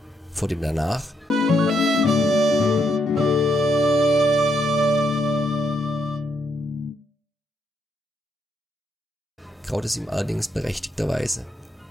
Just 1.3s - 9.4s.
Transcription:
Already playing: A3
1.30 B4 B5
1.39 A3 C#4 E4
1.48 A2 E3 A3 C#4 E4 C#5 C#6
1.59 F#6
1.65 E3 A3 C#4 E5 E6 F#6
1.69 E4
1.76 A3 C#4 E4
1.85 E5
1.94 A3 C#4 E4
2.03 D2 A2 D3 A3 D4 F#4 D5 D6
2.07 D5
2.22 D3 A3 D4 F#4
2.31 D3 A3 D4 F#4
2.50 D3 A3 D4 F#4
2.59 D2 A2 D3 A3 D4 F#4
2.77 D3 A3 D4 F#4
2.87 D3 A3 D4 F#4
3.06 D3 A3 D4 F#4
3.13 D2 A2 D3 D5 E6
3.18 A3 D4 F#4 D6

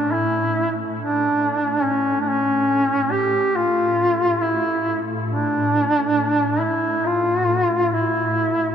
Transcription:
Already playing: A2 D4
0.12 E4
0.98 D4
1.83 C#4
2.21 D4
2.29 C#4
3.11 G4
3.56 F4
4.40 E4
5.29 D4
6.60 E4
7.05 F4
7.93 E4

